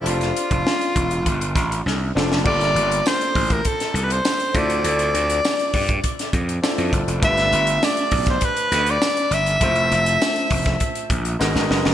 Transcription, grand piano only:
X:1
M:4/4
L:1/8
Q:1/4=100
K:Gdor
V:1 name="Grand piano"
[CDFAd]6- [CDFAd] [CDFAd] | [B,FGAd]6- [B,FGAd] [CEFAd]- | [CEFAd]6 [CEFAd]2 | [A,DFG=B]8 |
[A,CEFc]6 [_A,_C_E_GB]2 |]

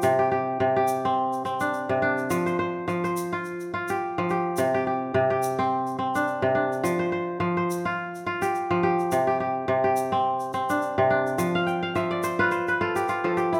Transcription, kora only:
X:1
M:4/4
L:1/16
Q:"Swing 16ths" 1/4=106
K:Flyd
V:1 name="Kora"
G G G3 G3 z3 D3 D2- | D c c3 c3 z3 G3 G2- | G G G3 G3 z3 D3 D2- | D c c3 c3 z3 G3 G2- |
G G G3 G3 z3 D3 D2- | D f g f e d c B c B A G F A G E |]
V:2 name="Kora" clef=bass
C,2 z2 C,2 z C2 z C2 z C,2 z | F,2 z2 F,2 z F2 z F2 z F,2 z | C,2 z2 C,2 z C2 z C2 z C,2 z | F,2 z2 F,2 z F2 z F2 z F,2 z |
C,2 z2 C,2 z C2 z C2 z C,2 z | F,2 z2 F,2 z F2 z F2 z F,2 z |]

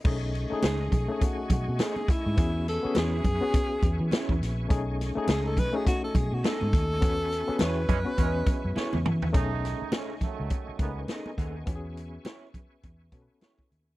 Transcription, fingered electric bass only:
X:1
M:4/4
L:1/16
Q:"Swing 16ths" 1/4=103
K:Bmix
V:1 name="Fingered electric bass" clef=bass
B,,,3 z C,,2 B,,, z3 B,,, B,, z3 G,, | E,,3 z E,,2 F,, z3 E,, E, z E,, ^A,,,2 | B,,,3 z C,,2 B,,, z3 B,,, B,, z G,, D,,2 | E,,3 z E,,2 F,, z E,,2 z F,, z E,, E,2 |
B,,,3 z4 C,, z2 C,,2 z2 D,,2 | E,,4 z4 E,,2 B,, z3 D,,2 |]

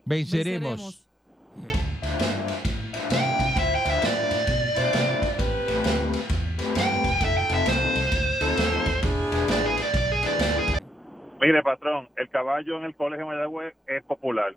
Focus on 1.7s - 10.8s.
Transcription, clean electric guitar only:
X:1
M:4/4
L:1/8
Q:"Swing" 1/4=132
K:Ddor
V:1 name="Clean electric guitar"
z [DFce] [DFce] z2 [DFce] [DFce] z | z [DFce] [DFce] z2 [DFce] [DFce] z | z [A,CGB] [A,CGB] z2 [A,CGB] [A,CGB] z | z [F,C_EA] [EA] z2 [F,CEA] [F,CEA] z |
z [E,B,D^G] [E,B,DG] z2 [E,B,DG] [E,B,DG] z |]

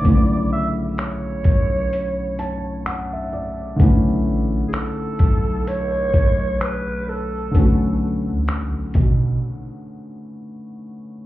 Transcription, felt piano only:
X:1
M:4/4
L:1/16
Q:"Swing 16ths" 1/4=64
K:Bm
V:1 name="Felt piano"
z8 z2 a2 f e d2 | z16 | z16 |]
V:2 name="Felt piano"
[C,D,A,B,E]16 | [D,A,B,CE]16 | [D,A,B,CF]16 |]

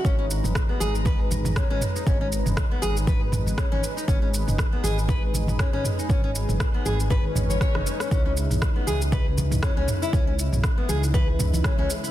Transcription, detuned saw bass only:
X:1
M:4/4
L:1/16
Q:"Swing 16ths" 1/4=119
K:G#m
V:1 name="Detuned saw bass" clef=bass
G,,,3 F,,, z2 G,,,3 G,,,3 z G,,, z2 | G,,,3 F,,, z2 G,,,3 G,,,3 z G,,, z2 | G,,,3 F,,, z2 G,,,3 G,,,3 z G,,, z2 | G,,,3 F,,, z2 G,,,3 G,,,3 z F,,, z2 |
C,,3 B,,, z2 C,,3 C,,3 z C,, z2 | C,,3 B,,, z2 C,,3 C,,3 z C,, z2 |]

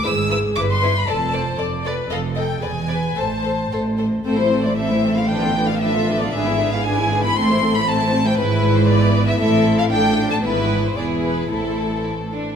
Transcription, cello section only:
X:1
M:2/4
L:1/8
Q:1/4=116
K:Am
V:1 name="Cello section" clef=bass
^G,,2 =G,,2 | F,,2 F,,2 | F,,2 E,,2 | A,,2 A,,2 |
A,,4- | A,,4 | ^G,,4 | A,,4 |
^G,,4 | A,,2 A,,2 | ^G,,2 E,,2 | A,,3 z |]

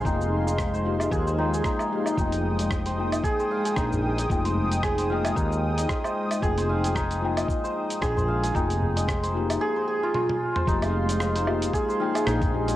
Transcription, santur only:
X:1
M:4/4
L:1/16
Q:"Swing 16ths" 1/4=113
K:Fm
V:1 name="Santur"
E z2 e2 c z2 A c E A E z2 e | E z2 e2 c z2 A c f A E z2 e- | e c z2 A c f A E z2 e2 c z2 | A c f A E z2 e2 c z2 A c f A |
E z2 e2 c z2 A c A F F z2 c | E z2 e2 c z2 A c f A E z2 e |]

